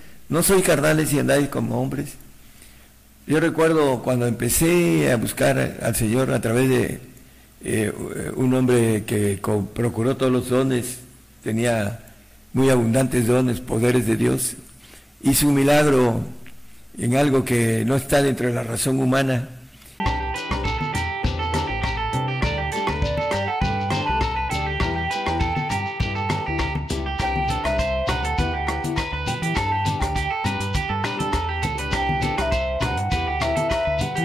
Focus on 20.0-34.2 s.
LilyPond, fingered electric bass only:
\new Staff \with { instrumentName = "Fingered electric bass" } { \clef bass \time 4/4 \key c \lydian \tempo 4 = 101 c,8 r16 c,8 r16 e,16 r16 e,8. a,,8. c8 | d,8 r16 d,8 r16 g,16 r16 g,8. c,8. d,8 | e,8 r16 e,8 r16 g,16 r16 g,8. d,8. cis,8 | c,8. c,8. c,16 d,16 e,16 d,8 r8 d,16 r16 e16 |
g,8. d,8 r16 g,16 g,16 r16 g,16 g8 e,8 cis,8 | c,8. c,8. c,16 g,16 e,16 d,8 r8 d,16 r16 e16 | }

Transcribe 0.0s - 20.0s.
no sois carnales y andáis como hombres. Yo recuerdo cuando empecé a buscar al Señor a través de eh, un hombre que procuró todos los dones, tenía muy abundantes dones, poderes de Dios, hizo un milagro en algo que no está dentro de la razón humana